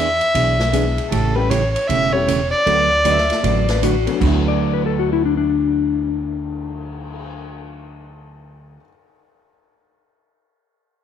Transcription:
Already playing: upright bass E2, fiddle E5
0.21 ride
0.34 upright bass B1, hollow-body jazz guitar E3 B3 D4 G#4, kick, ride
0.59 snare
0.73 hollow-body jazz guitar E3 B3 D4 G#4, honky-tonk piano G#3 B3 D4 E4 G#4, kick, hi-hat pedal, ride
0.98 ride
1.10 upright bass A1, hollow-body jazz guitar C#3 E3 A3 C#4 G4, fiddle A4, kick, ride
1.35 honky-tonk piano G3 A3 C#4 E4 G4, fiddle B4
1.50 hollow-body jazz guitar C#3 E3 A3 C#4 G4, fiddle C#5, kick, hi-hat pedal, ride
1.73 fiddle C#5, ride
1.87 upright bass E1, hollow-body jazz guitar C#3 E3 A3 C#4 G4, fiddle E5, kick, ride
2.12 honky-tonk piano G3 A3 C#4 E4 G4, fiddle C#5
2.27 hollow-body jazz guitar C#3 E3 A3 C#4 G4, kick, hi-hat pedal, ride
2.51 fiddle D5
2.66 upright bass D2, hollow-body jazz guitar D3 F#3 A3 D4 F#4 B4, honky-tonk piano F#3 A3 B3 D4 F#4, kick, ride
3.05 hollow-body jazz guitar D3 F#3 A3 D4 F#4 B4, electric slide guitar E5, kick, hi-hat pedal, ride
3.18 snare
3.30 snare, ride
3.43 upright bass A1, hollow-body jazz guitar D3 F#3 A3 D4 F#4 B4, electric slide guitar D5, kick, ride
3.69 electric slide guitar B4, snare, ride
3.82 hollow-body jazz guitar D3 F#3 A3 D4 F#4 B4, electric slide guitar F#4, kick, hi-hat pedal, ride
4.06 honky-tonk piano D2 F#3 A3 B3 D4 F#4, ride
4.15 honky-tonk piano D3
4.20 upright bass D2, hollow-body jazz guitar D3 F#3 A3 D4 F#4 B4, honky-tonk piano B3, kick, crash
4.27 honky-tonk piano E4
4.34 honky-tonk piano F#4
4.46 electric slide guitar D5, cymbal swell
4.73 electric slide guitar B4
4.86 electric slide guitar A4
4.99 electric slide guitar F#4
5.13 electric slide guitar E4
5.25 electric slide guitar D4
5.37 electric slide guitar D4

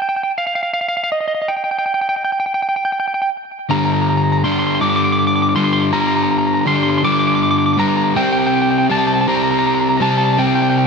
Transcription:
0.02 lead electric guitar G5
0.09 lead electric guitar G5
0.16 lead electric guitar G5
0.23 lead electric guitar G5
0.38 lead electric guitar F5
0.47 lead electric guitar F5
0.55 lead electric guitar F5
0.63 lead electric guitar F5
0.73 lead electric guitar F5
0.81 lead electric guitar F5
0.88 lead electric guitar F5
0.97 lead electric guitar F5
1.04 lead electric guitar F5
1.12 lead electric guitar D#5
1.21 lead electric guitar D#5
1.28 lead electric guitar D#5
1.42 lead electric guitar D#5
1.48 lead electric guitar G5
1.57 lead electric guitar G5
1.64 lead electric guitar G5
1.71 lead electric guitar G5
1.79 lead electric guitar G5
1.86 lead electric guitar G5
1.94 lead electric guitar G5
2.01 lead electric guitar G5
2.09 lead electric guitar G5
2.16 lead electric guitar G5
2.24 lead electric guitar G5
2.32 lead electric guitar G5
2.40 lead electric guitar G5
2.46 lead electric guitar G5
2.54 lead electric guitar G5
2.62 lead electric guitar G5
2.69 lead electric guitar G5
2.76 lead electric guitar G5
2.85 lead electric guitar G5
2.92 lead electric guitar G5
3.00 lead electric guitar G5
3.08 lead electric guitar G5
3.14 lead electric guitar G5
3.22 lead electric guitar G5
3.69 overdriven electric guitar G2 D3 G3, lead electric guitar A#5
3.78 lead electric guitar A#5
3.85 lead electric guitar A#5
3.93 lead electric guitar A#5
4.02 lead electric guitar A#5
4.09 lead electric guitar A#5
4.17 lead electric guitar A#5
4.24 lead electric guitar A#5
4.32 lead electric guitar A#5
4.39 lead electric guitar A#5
4.44 overdriven electric guitar G2 D3 G3, lead electric guitar C6
4.52 lead electric guitar C6
4.59 lead electric guitar C6
4.67 lead electric guitar C6
4.75 lead electric guitar C6
4.81 overdriven electric guitar G2 D3 G3, lead electric guitar D6
4.90 lead electric guitar D6
4.96 lead electric guitar D6
5.04 lead electric guitar D6
5.12 lead electric guitar D6
5.19 lead electric guitar D6
5.27 lead electric guitar D6
5.36 lead electric guitar D6
5.42 lead electric guitar D6
5.49 lead electric guitar D6
5.55 overdriven electric guitar G2 D3 G3, lead electric guitar C6
5.64 lead electric guitar C6
5.73 lead electric guitar C6
5.81 lead electric guitar C6
5.92 overdriven electric guitar G2 D3 G3, lead electric guitar A#5
6.01 lead electric guitar A#5
6.07 lead electric guitar A#5
6.16 lead electric guitar A#5
6.23 lead electric guitar A#5
6.31 lead electric guitar A#5
6.38 lead electric guitar A#5
6.47 lead electric guitar A#5
6.54 lead electric guitar A#5
6.61 lead electric guitar A#5
6.66 overdriven electric guitar G2 D3 G3, lead electric guitar C6
6.75 lead electric guitar C6
6.83 lead electric guitar C6
6.90 lead electric guitar C6
6.98 lead electric guitar C6
7.03 overdriven electric guitar G2 D3 G3, lead electric guitar D6
7.12 lead electric guitar D6
7.19 lead electric guitar D6
7.27 lead electric guitar D6
7.35 lead electric guitar D6
7.43 lead electric guitar D6
7.51 lead electric guitar D6
7.58 lead electric guitar D6
7.66 lead electric guitar D6
7.73 lead electric guitar D6
7.77 overdriven electric guitar G2 D3 G3, lead electric guitar A#5
7.88 lead electric guitar A#5
7.97 lead electric guitar A#5
8.04 lead electric guitar A#5
8.15 overdriven electric guitar C3 G3 C4, lead electric guitar G5
8.23 lead electric guitar G5
8.32 lead electric guitar G5
8.39 lead electric guitar G5
8.47 lead electric guitar G5
8.56 lead electric guitar G5
8.62 lead electric guitar G5
8.71 lead electric guitar G5
8.78 lead electric guitar G5
8.90 overdriven electric guitar C3 G3 C4, lead electric guitar A5
8.98 lead electric guitar A5
9.07 lead electric guitar A5
9.14 lead electric guitar A5
9.21 lead electric guitar A5
9.27 overdriven electric guitar C3 G3 C4, lead electric guitar A#5
9.36 lead electric guitar A#5
9.43 lead electric guitar A#5
9.51 lead electric guitar A#5
9.59 lead electric guitar A#5
9.67 lead electric guitar A#5
9.75 lead electric guitar A#5
9.81 lead electric guitar A#5
9.89 lead electric guitar A#5
9.97 overdriven electric guitar C3 G3, lead electric guitar A#5
10.02 overdriven electric guitar C4, lead electric guitar A5
10.11 lead electric guitar A5
10.18 lead electric guitar A5
10.25 lead electric guitar A5
10.33 lead electric guitar A5
10.38 overdriven electric guitar C3 G3 C4, lead electric guitar G5
10.47 lead electric guitar G5
10.55 lead electric guitar G5
10.62 lead electric guitar G5
10.70 lead electric guitar G5
10.78 lead electric guitar G5

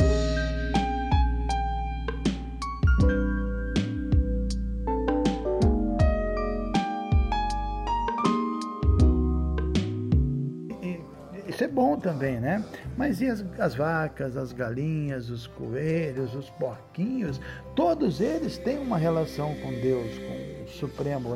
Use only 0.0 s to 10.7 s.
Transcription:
Already playing: fm electric piano D#3 B3
0.00 808-style bass A#1, fm electric piano C4 C#4 G4, grand piano D#5, kick, closed hi-hat
0.09 fm electric piano G#4
0.37 synth bell G6
0.74 grand piano G5, snare, closed hi-hat
1.11 808-style bass A#1, grand piano G#5, kick
1.49 grand piano G5, closed hi-hat
2.08 cross-stick
2.25 snare, closed hi-hat
2.62 synth bell C#6, closed hi-hat
2.83 808-style bass A#1, synth bell F6, kick
2.98 808-style bass A1, fm electric piano G3 C4 D4, kick, closed hi-hat
3.02 fm electric piano B4
3.09 synth bell G6
3.75 808-style bass A2, snare, closed hi-hat
3.95 808-style bass A1
4.12 808-style bass A1, kick
4.50 closed hi-hat
4.87 fm electric piano C4 A4 A5
5.08 fm electric piano D4 B4 G5, cross-stick
5.25 fm electric piano G5, snare, closed hi-hat
5.45 fm electric piano F#4 D5
5.60 808-style bass F1, fm electric piano G#3 A#3 D#4 F5, kick, closed hi-hat
5.65 fm electric piano G#4
5.99 808-style bass F1, grand piano D#5, kick, closed hi-hat
6.37 synth bell D6
6.74 grand piano G5, snare, closed hi-hat
7.12 808-style bass F1, kick
7.32 grand piano G#5
7.50 808-style bass G1, closed hi-hat
7.87 grand piano A#5
8.08 cross-stick
8.18 grand piano D6
8.24 fm electric piano A#3 D#4 G4 G#4, grand piano C6, synth bell D#6, snare, closed hi-hat
8.61 closed hi-hat
8.83 808-style bass F2, kick
8.98 808-style bass C#2, fm electric piano E3 B3 D#4, kick, closed hi-hat
9.02 fm electric piano F#4
9.58 cross-stick
9.75 808-style bass G#2, snare, closed hi-hat
10.12 808-style bass C#3, kick

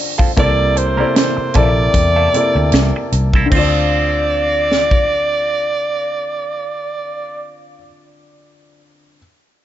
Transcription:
Already playing: grand piano D3 C4 F4 D5, vibraphone C5 D5
0.18 clean electric guitar C4 F4 A4, kick
0.37 fingered electric bass C2, grand piano C3 A#3 E4 A4 D5, clean electric guitar A#3 E4 A4, alto saxophone D5, kick, closed hi-hat
0.76 alto saxophone C5, muted clean electric guitar stroke, closed hi-hat
0.97 grand piano C3 A#3 E4 A4 D5, clean electric guitar A#3 E4 A#4
1.15 alto saxophone C5, muted clean electric guitar stroke, snare, closed hi-hat
1.37 muted clean electric guitar stroke, muted fingered electric bass stroke
1.54 fingered electric bass A#1, grand piano C3 A#3 E4 A4 D5, clean electric guitar A#3 E4 A4, alto saxophone D5, vibraphone E5, kick, closed hi-hat
1.76 muted clean electric guitar stroke
1.83 vibraphone G5
1.94 fingered electric bass E2, muted clean electric guitar stroke, kick, closed hi-hat
2.07 vibraphone A5
2.16 clean electric guitar A#3 E4 A4
2.34 grand piano C3 A#3 E4 A4 D5, muted clean electric guitar stroke, closed hi-hat
2.55 fingered electric bass D2, muted clean electric guitar stroke
2.72 fingered electric bass C2, muted clean electric guitar stroke, snare, closed hi-hat
2.96 muted clean electric guitar stroke
3.12 fingered electric bass C2, closed hi-hat
3.34 clean electric guitar A#3 E4 A4, kick
3.46 grand piano D3, vibraphone F5
3.50 fingered electric bass D2, grand piano C4, clean electric guitar C4, alto saxophone D5, kick, crash
3.54 grand piano F4, clean electric guitar F4 A4
3.59 grand piano D5
4.72 snare
4.91 kick

